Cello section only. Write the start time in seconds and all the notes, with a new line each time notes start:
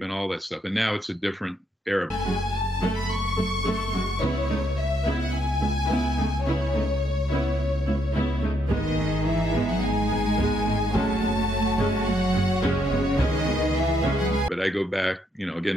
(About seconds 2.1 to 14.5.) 2.26 F#2
2.81 F#2
3.37 F#2
3.65 F#2
3.93 F#2
4.22 C#2
4.50 C#2
5.06 C#2
5.62 C#2
5.91 C#2
6.19 C#2
6.47 C#2
6.75 C#2
7.31 C#2
7.87 C#2
8.15 C#2
8.43 C#2
8.71 D#3
9.26 E3
9.69 F#3
9.83 G#3
10.95 A3
12.08 F#3
12.63 C#3
13.19 D#3
13.75 E3
14.17 F#3
14.31 G#3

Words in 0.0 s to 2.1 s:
and all that stuff, and now it's a different era.